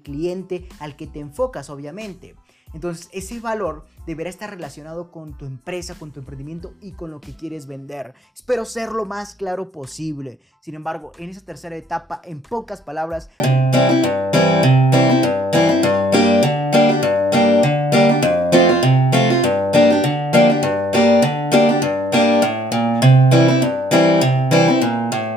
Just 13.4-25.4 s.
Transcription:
13.43 C3
13.73 E3 G3 C4 E4
13.89 C4 E4
14.03 G2
14.33 E3 G3 C4 E4
14.63 C3
14.92 E3 G3 C4 E4
15.09 C4 E4
15.23 G2
15.53 E3 G3 C4 E4
15.69 C4 E4
15.83 G2
16.12 G3 A#3 D4 G4
16.43 D3
16.73 G3 A#3 D4 G4
16.89 D4 G4
17.03 G2
17.32 G3 A#3 D4 G4
17.63 D3
17.92 G3 A#3 D4 G4
18.09 D4 G4
18.22 F2
18.52 F3 A3 C4 F4
18.69 C4 F4
18.83 C3
19.12 F3 A3 C4 F4
19.30 C4 F4
19.44 G2
19.73 F3 A#3 D4 G4
19.90 D4 G4
20.04 D3
20.33 F3 A#3 D4 G4
20.50 D4 G4
20.63 G2
20.93 G3 A#3 D4 G4
21.22 D3
21.52 G3 A#3 D4 G4
21.69 D4 G4
21.82 G2
22.12 G3 A#3 D4 G4
22.42 A2
22.72 A#2
23.02 C3
23.31 E3 G3 C4 E4
23.48 C4 E4
23.62 G2
23.91 E3 G3 C4 E4
24.21 C3
24.51 E3 G3 C4 E4
24.68 C4 E4
24.81 A#2
25.12 A2

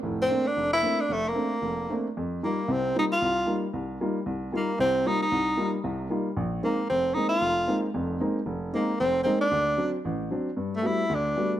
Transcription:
0.03 F1 A2
0.22 C4
0.30 A3 A#3 C4 D4
0.47 D4
0.57 F1
0.73 E4
0.83 A3 A#3 C4 D4
1.01 D4
1.09 F1 A3
1.28 A#3
1.35 A3 A#3 C4 D4
1.62 F1
1.90 A3 A#3 C4 D4
2.17 F2
2.43 G3 A#3 D#4 F4
2.68 C2 C3
2.72 C4
2.95 G3 A#3 D#4 F4
2.99 D#4
3.13 F4
3.22 C2
3.46 G3 A#3 D#4 F4
3.73 C2
4.01 G3 A#3 D#4 F4
4.26 C2
4.52 G3 A#3 D#4 F4
4.56 A#3
4.79 C2 C3 C4
5.05 G3 A#3 D#4 F4
5.23 D#4
5.32 C2
5.57 G3 A#3 D#4 F4
5.84 C2 C3
6.10 G3 A#3 D#4 F4
6.36 A#1
6.63 G#3 A#3 C4 D#4
6.89 F1 C4
7.14 G#3 A#3 C4 D#4
7.29 F4
7.41 F1
7.67 G#3 A#3 C4 D#4
7.94 F1 F2
8.20 G#3 A#3 C4 D#4
8.46 F1
8.73 G#3 A#3 C4 D#4
9.00 F1 C4
9.24 G#3 A#3 C4 D#4
9.41 D4
9.51 D2
9.77 F#3 C4 D4
10.05 A1
10.31 F#3 C4 D4
10.57 G2
10.77 A3
10.82 G3 A3 B3 F#4
10.87 E4
11.09 D2
11.14 D4
11.36 G3 A3 B3 F#4

